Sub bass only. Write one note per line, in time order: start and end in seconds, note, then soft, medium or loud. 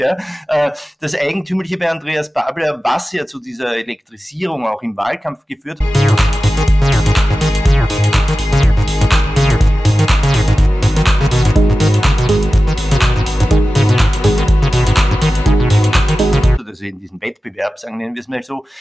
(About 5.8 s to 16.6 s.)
5.95 6.14 G#2 medium
6.44 6.63 G#1 medium
6.92 7.11 G#1 loud
7.31 7.38 G#1 loud
7.41 7.60 G#1 medium
7.90 8.09 G#2 medium
8.39 8.58 G#1 medium
8.88 9.06 G#1 loud
9.26 9.34 G#1 loud
9.36 9.55 G#1 medium
9.85 10.04 G#2 medium
10.34 10.53 G#1 medium
10.83 11.02 G#1 medium
11.21 11.29 G#1 loud
11.31 11.50 G#1 medium
11.80 11.99 G#2 medium
12.29 12.48 G#1 medium
12.78 12.97 G#1 loud
13.16 13.24 G#1 loud
13.27 13.46 G#1 medium
13.75 13.94 G#2 medium
14.24 14.43 G#1 medium
14.73 14.92 G#1 medium
15.11 15.19 G#1 loud
15.22 15.41 G#1 medium
15.70 15.89 G#2 medium
16.19 16.38 G#1 medium